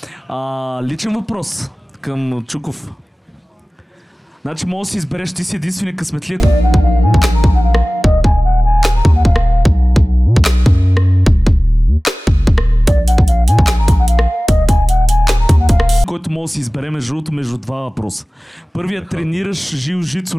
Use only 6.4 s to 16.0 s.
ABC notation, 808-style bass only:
X:1
M:4/4
L:1/16
Q:1/4=149
K:Ebm
V:1 name="808-style bass" clef=bass
B,,,3 B,,,3 B,, B,,,2 A,,, B,,,4 z2 | E,,,2 E,,,8 E,,2 E,,,4 | =B,,,3 B,,,3 =B,, B,,,3 ^F,,6 | E,,,2 E,,,4 E,, z3 G,,,2 E,,,4 |
B,,,3 B,,,3 B,, B,,,2 A,,, B,,,4 z2 | E,,,2 E,,,8 E,,2 E,,,4 |]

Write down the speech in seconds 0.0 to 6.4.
А, личен въпрос към Чуков. Значи мога да си избереш, ти си единствения късметлия,